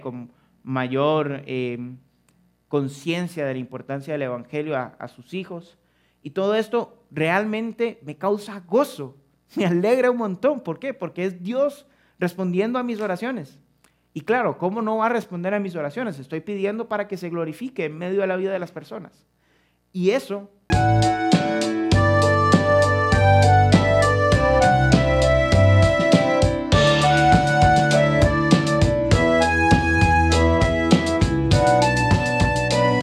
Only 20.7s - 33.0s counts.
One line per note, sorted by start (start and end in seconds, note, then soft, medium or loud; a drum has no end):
20.72 20.97 A1 medium
20.72 21.03 D3 medium
20.72 21.03 A3 medium
20.72 21.03 E4 medium
20.72 21.02 F#4 medium
20.72 21.00 F#5 medium
20.72 kick loud
20.72 closed hi-hat medium
21.02 21.33 A3 soft
21.02 21.32 E4 soft
21.02 21.33 F#4 medium
21.02 21.58 F#5 medium
21.02 closed hi-hat medium
21.32 21.63 D3 medium
21.32 21.63 A3 medium
21.32 21.63 E4 medium
21.32 21.61 F#4 medium
21.32 snare medium
21.32 closed hi-hat medium
21.61 21.92 A3 soft
21.61 21.93 E4 medium
21.61 21.93 F#4 medium
21.61 closed hi-hat medium
21.92 22.89 G1 medium
21.92 22.23 G3 medium
21.92 22.23 B3 medium
21.92 22.22 D4 medium
21.92 22.21 A4 medium
21.92 23.17 D5 medium
21.92 kick loud
21.92 closed hi-hat medium
22.22 22.52 B3 soft
22.22 22.52 D4 soft
22.22 22.52 A4 medium
22.22 closed hi-hat medium
22.52 22.83 G3 medium
22.52 22.83 B3 medium
22.52 22.83 D4 medium
22.52 22.82 A4 medium
22.52 snare loud
22.52 closed hi-hat medium
22.82 23.13 B3 soft
22.82 23.13 D4 medium
22.82 23.13 A4 medium
22.82 closed hi-hat medium
23.12 24.09 G1 loud
23.12 23.43 G3 medium
23.12 23.44 B3 medium
23.12 23.44 D4 medium
23.12 23.43 A4 medium
23.12 23.44 G5 loud
23.12 kick loud
23.12 closed hi-hat medium
23.42 23.73 D4 medium
23.42 23.74 A4 medium
23.42 23.70 F#5 medium
23.42 closed hi-hat medium
23.46 23.73 B3 soft
23.72 24.03 G3 medium
23.72 24.04 B3 medium
23.72 24.04 D4 medium
23.72 24.02 A4 medium
23.72 24.00 E5 medium
23.72 snare loud
23.72 closed hi-hat medium
24.01 24.33 D4 soft
24.01 24.33 A4 medium
24.01 24.58 D5 medium
24.01 closed hi-hat medium
24.06 24.33 B3 soft
24.32 24.57 C2 medium
24.32 24.63 C3 medium
24.32 24.63 G3 medium
24.32 24.63 C4 medium
24.32 24.63 D4 medium
24.32 24.62 E4 medium
24.32 kick loud
24.32 closed hi-hat medium
24.61 25.36 C2 loud
24.61 24.92 D4 medium
24.61 24.93 E4 medium
24.61 24.90 F#5 loud
24.61 closed hi-hat medium
24.65 24.92 C4 soft
24.92 25.23 C3 medium
24.92 25.23 G3 medium
24.92 25.23 C4 medium
24.92 25.22 D4 medium
24.92 25.21 E4 loud
24.92 25.20 E5 medium
24.92 snare loud
24.92 closed hi-hat medium
25.22 25.51 C4 soft
25.22 25.52 D4 medium
25.22 25.52 E4 medium
25.22 26.38 E5 medium
25.22 closed hi-hat medium
25.52 25.77 G2 loud
25.52 25.82 G3 medium
25.52 25.82 C4 medium
25.52 25.82 D4 medium
25.52 25.81 E4 medium
25.52 kick loud
25.52 closed hi-hat medium
25.82 26.12 C4 soft
25.82 26.12 D4 medium
25.82 26.13 E4 medium
25.82 kick medium
25.82 closed hi-hat medium
25.99 snare soft
26.12 26.43 C3 medium
26.12 26.43 G3 medium
26.12 26.42 C4 medium
26.12 26.41 D4 medium
26.12 26.40 E4 loud
26.12 snare loud
26.12 closed hi-hat medium
26.41 26.72 C4 medium
26.41 26.72 D4 medium
26.41 26.72 E4 medium
26.41 kick medium
26.41 closed hi-hat medium
26.72 27.21 D2 medium
26.72 27.02 D3 medium
26.72 27.03 F#3 medium
26.72 27.02 A3 medium
26.72 27.01 D4 medium
26.72 27.00 E4 medium
26.72 27.04 D5 loud
26.72 kick loud
26.72 crash loud
26.87 closed hi-hat soft
27.02 27.31 A3 soft
27.02 27.32 D4 soft
27.02 27.32 E4 medium
27.02 27.96 F#5 loud
27.02 closed hi-hat medium
27.17 closed hi-hat soft
27.32 27.57 D3 medium
27.32 27.62 F#3 medium
27.32 27.62 A3 medium
27.32 27.62 D4 medium
27.32 27.60 E4 medium
27.32 kick loud
27.32 snare loud
27.32 closed hi-hat medium
27.47 closed hi-hat soft
27.62 28.10 D2 medium
27.62 27.91 A3 soft
27.62 27.91 D4 soft
27.62 27.91 E4 medium
27.62 kick medium
27.62 closed hi-hat medium
27.76 snare soft
27.76 closed hi-hat soft
27.91 28.22 D3 medium
27.91 28.22 F#3 medium
27.91 28.22 A3 medium
27.91 28.21 D4 medium
27.91 28.20 E4 medium
27.91 28.24 E5 medium
27.91 closed hi-hat loud
28.21 28.70 D2 loud
28.21 28.51 A3 soft
28.21 28.52 D4 soft
28.21 28.52 E4 medium
28.21 28.79 D5 medium
28.21 kick medium
28.21 closed hi-hat medium
28.51 28.82 F#3 medium
28.51 28.82 A3 medium
28.51 28.81 D4 medium
28.51 28.80 E4 medium
28.51 snare loud
28.51 closed hi-hat medium
28.67 closed hi-hat soft
28.82 29.06 B1 medium
28.82 29.12 A3 soft
28.82 29.12 D4 soft
28.82 29.12 E4 soft
28.82 kick medium
28.82 closed hi-hat medium
29.11 29.42 E2 medium
29.11 29.60 E2 loud
29.11 29.42 B2 medium
29.11 29.42 E3 medium
29.11 29.42 B3 medium
29.11 29.41 E4 medium
29.11 29.40 G#4 medium
29.11 29.43 E5 medium
29.11 kick loud
29.11 closed hi-hat loud
29.41 29.70 E3 soft
29.41 29.71 B3 soft
29.41 29.71 E4 soft
29.41 29.72 G#4 medium
29.41 30.34 G#5 loud
29.41 closed hi-hat medium
29.71 29.96 E2 medium
29.71 30.01 E3 medium
29.71 30.01 B3 medium
29.71 30.01 E4 medium
29.71 30.00 G#4 medium
29.71 kick loud
29.71 snare loud
29.71 closed hi-hat loud
30.01 30.50 E2 medium
30.01 30.31 E3 soft
30.01 30.31 B3 soft
30.01 30.31 E4 medium
30.01 30.31 G#4 medium
30.01 kick medium
30.01 closed hi-hat medium
30.30 30.61 E2 medium
30.30 30.62 B2 medium
30.30 30.62 E3 medium
30.30 30.61 B3 medium
30.30 30.61 E4 medium
30.30 30.60 G#4 medium
30.30 30.57 E5 medium
30.30 closed hi-hat loud
30.59 31.10 E2 medium
30.59 30.90 B3 medium
30.59 30.90 E4 medium
30.59 30.91 G#4 medium
30.59 31.16 E5 medium
30.59 kick medium
30.59 closed hi-hat medium
30.90 31.21 E3 medium
30.90 31.20 B3 medium
30.90 31.20 E4 medium
30.90 31.19 G#4 medium
30.90 snare loud
30.90 closed hi-hat loud
31.06 closed hi-hat soft
31.20 31.46 C#2 medium
31.20 31.51 E3 soft
31.20 31.51 B3 soft
31.20 31.51 E4 medium
31.20 31.51 G#4 medium
31.20 kick medium
31.20 closed hi-hat medium
31.51 32.00 B1 loud
31.51 31.81 B2 medium
31.51 31.81 F#3 medium
31.51 31.82 B3 medium
31.51 31.81 D4 medium
31.51 31.80 F#4 medium
31.51 31.79 F#5 medium
31.51 kick loud
31.51 closed hi-hat loud
31.67 closed hi-hat soft
31.81 32.10 B3 soft
31.81 32.11 D4 soft
31.81 32.11 F#4 medium
31.81 32.68 A5 loud
31.81 closed hi-hat medium
31.97 closed hi-hat soft
32.10 32.35 B2 medium
32.10 32.41 F#3 medium
32.10 32.41 B3 medium
32.10 32.41 D4 medium
32.10 32.39 F#4 medium
32.10 kick loud
32.10 snare loud
32.10 closed hi-hat loud
32.26 closed hi-hat soft
32.40 32.89 B1 medium
32.40 32.70 B3 soft
32.40 32.71 D4 medium
32.40 32.71 F#4 medium
32.40 kick medium
32.40 closed hi-hat medium
32.56 closed hi-hat soft
32.71 33.01 B2 medium
32.71 33.01 F#3 medium
32.71 33.01 B3 medium
32.71 33.00 D4 medium
32.71 33.00 F#4 medium
32.71 33.02 B5 loud
32.71 closed hi-hat medium